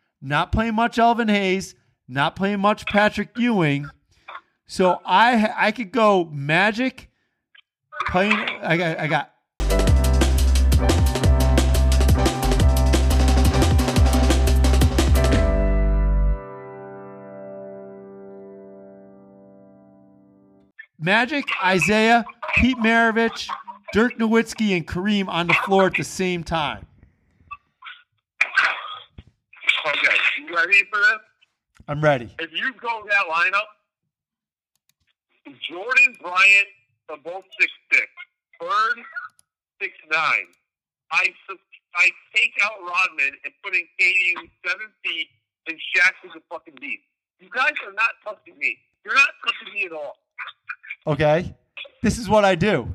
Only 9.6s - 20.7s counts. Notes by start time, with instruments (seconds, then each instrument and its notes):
Already playing: sub bass G1, grand piano G3 D4 B4 E5 G5
9.62 closed hi-hat
9.69 grand piano G3 D4 B4 E5, closed hi-hat, open hi-hat, cabasa
9.79 snare
9.85 sub bass C2, grand piano C3 B3 D5, kick, closed hi-hat
9.90 grand piano E5
9.96 closed hi-hat
10.04 closed hi-hat, cabasa
10.13 closed hi-hat
10.21 snare, closed hi-hat
10.30 closed hi-hat
10.38 sub bass C2, closed hi-hat, open hi-hat, cabasa
10.47 closed hi-hat
10.55 closed hi-hat
10.72 kick, closed hi-hat, cabasa
10.79 grand piano C3 B3 D5
10.84 grand piano G5
10.89 sub bass E2, snare, closed hi-hat, open hi-hat
10.98 kick, closed hi-hat
11.06 closed hi-hat, open hi-hat, cabasa
11.15 snare
11.21 sub bass C2, grand piano C3 B3 D5, kick, closed hi-hat
11.26 grand piano E5
11.40 snare, closed hi-hat, cabasa
11.58 snare, closed hi-hat
11.67 snare
11.74 sub bass C2, snare, closed hi-hat, open hi-hat, cabasa
11.92 closed hi-hat
12.00 snare
12.09 kick, closed hi-hat, cabasa
12.15 grand piano C3 B3 D5, snare
12.20 grand piano G5
12.25 snare, closed hi-hat
12.34 closed hi-hat
12.43 sub bass G1, snare, closed hi-hat, open hi-hat, cabasa
12.52 snare, closed hi-hat
12.57 sub bass C2, grand piano C3 B3 D5, kick, closed hi-hat
12.62 grand piano E5
12.69 closed hi-hat
12.77 closed hi-hat, cabasa
12.86 closed hi-hat
12.93 snare, closed hi-hat
13.02 closed hi-hat
13.10 sub bass C2, snare, closed hi-hat, open hi-hat, cabasa
13.19 snare, closed hi-hat
13.28 snare, closed hi-hat
13.37 snare, closed hi-hat
13.45 kick, snare, closed hi-hat, cabasa
13.51 grand piano C3 B3 D5, snare, closed hi-hat
13.56 grand piano G5
13.61 sub bass E2, snare, closed hi-hat, open hi-hat
13.71 kick, closed hi-hat
13.78 snare, closed hi-hat, open hi-hat, cabasa
13.87 snare, closed hi-hat
13.93 sub bass C2, grand piano C3 B3 D5, kick, snare, closed hi-hat
13.99 grand piano E5
14.05 snare, closed hi-hat
14.13 snare, closed hi-hat, cabasa
14.22 snare, closed hi-hat
14.29 snare, closed hi-hat
14.39 snare
14.47 sub bass C2, snare, closed hi-hat, open hi-hat, cabasa
14.56 cabasa
14.64 snare, closed hi-hat
14.73 snare
14.81 kick, snare, closed hi-hat, cabasa
14.91 snare
14.98 sub bass C2, snare, closed hi-hat
15.07 kick, closed hi-hat
15.14 grand piano C3 B3 D5 E5, closed hi-hat, open hi-hat, cabasa
15.24 snare
15.29 sub bass G1, grand piano G3 D4
15.33 grand piano B4 E5, snare, floor tom